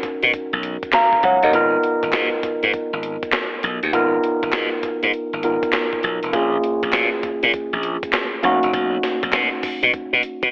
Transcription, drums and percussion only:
0.03 kick medium
0.03 closed hi-hat medium
0.23 closed hi-hat medium
0.33 kick medium
0.33 closed hi-hat medium
0.63 closed hi-hat medium
0.83 kick loud
0.83 closed hi-hat medium
0.93 snare loud
0.93 clap medium
0.93 closed hi-hat medium
1.13 kick medium
1.23 kick medium
1.23 closed hi-hat medium
1.43 closed hi-hat soft
1.53 kick loud
1.53 closed hi-hat medium
1.83 closed hi-hat medium
2.03 kick medium
2.03 closed hi-hat soft
2.13 snare loud
2.13 clap medium
2.13 closed hi-hat medium
2.43 kick loud
2.43 closed hi-hat medium
2.63 closed hi-hat medium
2.73 kick medium
2.73 closed hi-hat medium
3.03 closed hi-hat medium
3.23 kick loud
3.23 closed hi-hat medium
3.33 snare loud
3.33 clap medium
3.33 closed hi-hat medium
3.63 closed hi-hat medium
3.83 closed hi-hat soft
3.93 kick loud
3.93 closed hi-hat medium
4.24 closed hi-hat medium
4.43 kick medium
4.43 closed hi-hat soft
4.53 snare loud
4.53 clap medium
4.53 closed hi-hat medium
4.83 kick medium
4.83 closed hi-hat medium
5.03 closed hi-hat medium
5.13 closed hi-hat medium
5.43 closed hi-hat medium
5.63 kick loud
5.63 closed hi-hat medium
5.73 snare loud
5.73 clap medium
5.73 closed hi-hat medium
5.93 kick medium
6.03 closed hi-hat medium
6.23 closed hi-hat medium
6.33 kick loud
6.33 closed hi-hat medium
6.64 closed hi-hat medium
6.83 kick medium
6.83 closed hi-hat soft
6.93 snare loud
6.93 clap medium
6.93 closed hi-hat medium
7.23 kick medium
7.23 closed hi-hat medium
7.43 closed hi-hat medium
7.54 kick medium
7.54 closed hi-hat medium
7.83 closed hi-hat medium
8.03 kick loud
8.03 closed hi-hat medium
8.13 snare loud
8.13 clap medium
8.13 closed hi-hat medium
8.43 closed hi-hat medium
8.63 closed hi-hat soft
8.73 kick loud
8.73 closed hi-hat medium
9.03 snare medium
9.03 closed hi-hat medium
9.23 kick loud
9.23 closed hi-hat soft
9.33 snare loud
9.33 clap medium
9.33 closed hi-hat medium
9.63 kick loud
9.63 open hi-hat medium
9.83 closed hi-hat medium
9.93 kick medium
9.93 closed hi-hat medium
10.23 closed hi-hat medium
10.43 kick loud
10.43 closed hi-hat medium

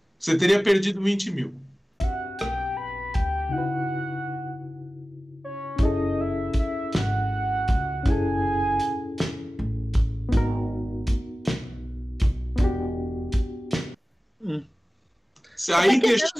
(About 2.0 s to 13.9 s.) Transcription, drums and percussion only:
2.00 kick medium
2.00 closed hi-hat medium
2.39 cross-stick loud
2.39 closed hi-hat medium
3.14 kick medium
3.14 closed hi-hat medium
5.78 kick loud
5.78 closed hi-hat medium
6.53 kick medium
6.53 closed hi-hat medium
6.93 snare loud
6.93 closed hi-hat medium
7.68 kick loud
7.68 closed hi-hat medium
8.06 kick loud
8.06 closed hi-hat medium
8.80 closed hi-hat medium
9.18 snare loud
9.18 closed hi-hat medium
9.94 kick loud
9.94 closed hi-hat medium
10.32 kick loud
10.32 closed hi-hat medium
11.07 kick medium
11.07 closed hi-hat medium
11.45 snare loud
11.45 closed hi-hat medium
12.20 kick loud
12.20 closed hi-hat medium
12.58 kick loud
12.58 closed hi-hat medium
13.32 kick medium
13.32 closed hi-hat medium
13.71 snare loud
13.71 closed hi-hat medium

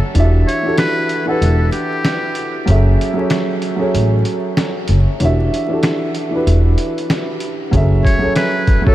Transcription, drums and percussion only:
0.15 closed hi-hat medium
0.49 closed hi-hat medium
0.77 snare loud
0.77 snare medium
0.77 closed hi-hat medium
1.09 closed hi-hat medium
1.42 closed hi-hat loud
1.72 closed hi-hat medium
2.05 snare loud
2.05 snare medium
2.05 closed hi-hat medium
2.35 closed hi-hat medium
2.67 closed hi-hat medium
3.01 closed hi-hat medium
3.30 snare loud
3.30 snare medium
3.30 closed hi-hat loud
3.62 closed hi-hat medium
3.95 closed hi-hat loud
4.25 closed hi-hat medium
4.57 snare loud
4.57 snare medium
4.57 closed hi-hat medium
4.88 closed hi-hat medium
5.20 closed hi-hat medium
5.54 closed hi-hat medium
5.83 snare loud
5.83 snare medium
5.83 closed hi-hat loud
6.15 closed hi-hat medium
6.47 closed hi-hat loud
6.78 closed hi-hat medium
6.98 closed hi-hat soft
7.10 snare loud
7.10 snare medium
7.10 closed hi-hat medium
7.40 closed hi-hat medium
7.73 kick loud
7.73 closed hi-hat medium
8.05 kick medium
8.05 closed hi-hat medium
8.36 snare loud
8.36 snare medium
8.36 closed hi-hat loud
8.67 kick medium
8.67 closed hi-hat medium
8.87 kick loud

